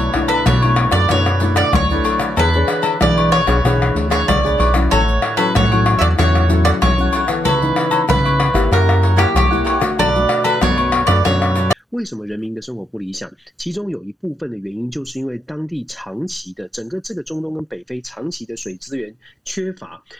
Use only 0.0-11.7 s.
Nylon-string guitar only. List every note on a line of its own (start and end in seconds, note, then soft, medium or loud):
0.00 0.43 B2 medium
0.00 0.10 E4 medium
0.14 0.57 A3 medium
0.14 0.57 D4 medium
0.14 0.57 E4 medium
0.46 1.07 F#3 medium
0.64 1.05 A3 medium
0.64 1.05 D4 medium
0.64 1.06 E4 medium
1.10 1.70 B2 medium
1.10 1.29 A3 medium
1.10 1.29 D4 medium
1.10 1.29 E4 medium
1.41 1.84 A3 medium
1.41 1.84 D4 medium
1.41 1.84 E4 medium
1.75 2.34 F#3 medium
1.91 2.33 A3 medium
1.91 2.33 D4 medium
1.91 2.33 E4 medium
2.38 2.98 E3 medium
2.38 2.49 D4 medium
2.38 2.49 G#4 medium
2.38 2.49 C#5 medium
2.55 2.97 D4 medium
2.55 2.97 G#4 medium
2.55 2.97 C#5 medium
3.02 3.62 B2 medium
3.02 3.44 D4 medium
3.02 3.44 G#4 medium
3.48 3.59 D4 medium
3.48 3.59 G#4 medium
3.48 3.59 C#5 medium
3.66 4.25 E3 medium
3.66 4.07 D4 medium
3.66 4.08 G#4 medium
3.66 4.08 C#5 medium
4.11 4.38 D4 medium
4.11 4.38 G#4 medium
4.11 4.38 C#5 medium
4.28 4.88 B2 medium
4.44 4.70 D4 medium
4.44 4.71 G#4 medium
4.44 4.71 C#5 medium
4.74 5.01 F#3 medium
4.74 5.02 C#4 medium
4.74 5.02 E4 medium
4.92 5.52 A2 medium
5.37 5.65 F#3 medium
5.37 5.65 C#4 medium
5.37 5.65 E4 medium
5.56 6.16 E3 medium
5.72 6.14 F#3 medium
5.72 6.14 C#4 medium
5.72 6.14 E4 medium
6.18 6.78 A2 medium
6.18 6.45 F#3 medium
6.18 6.45 C#4 medium
6.18 6.45 E4 medium
6.49 6.92 F#3 medium
6.49 6.92 C#4 medium
6.49 6.92 E4 medium
6.82 7.26 E3 medium
6.97 7.24 F#3 medium
6.97 7.24 C#4 medium
6.97 7.24 E4 medium
7.28 7.60 E3 medium
7.28 7.61 B3 medium
7.44 8.05 C#3 medium
7.62 8.04 E3 medium
7.62 8.04 B3 medium
7.62 8.04 D#4 medium
8.09 8.69 G#2 medium
8.09 8.51 E3 soft
8.09 8.51 B3 medium
8.09 8.52 D#4 medium
8.54 9.13 A#3 medium
8.54 9.14 E4 medium
8.54 9.14 G4 medium
8.72 9.32 F#3 medium
9.17 9.45 A#3 medium
9.17 9.45 E4 medium
9.17 9.45 G4 medium
9.51 9.78 A#3 medium
9.51 9.78 E4 medium
9.51 9.78 G4 medium
9.81 10.09 A3 medium
9.81 10.09 D4 medium
9.81 10.09 F#4 medium
10.00 10.59 B2 medium
10.16 10.58 A3 medium
10.16 10.58 D4 medium
10.16 10.58 F#4 medium
10.62 11.22 F#2 medium
10.62 10.92 A3 medium
10.62 10.92 D4 medium
10.62 10.92 F#4 medium
11.08 11.19 A3 medium
11.08 11.20 D4 medium
11.08 11.20 F#4 medium
11.25 11.73 B2 medium
11.25 11.55 A3 medium
11.25 11.56 D4 medium
11.25 11.56 F#4 medium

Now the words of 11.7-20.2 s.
为什么人民的生活不理想？其中有一部分的原因，就是因为当地长期的整个这个中东跟北非长期的水资源缺乏。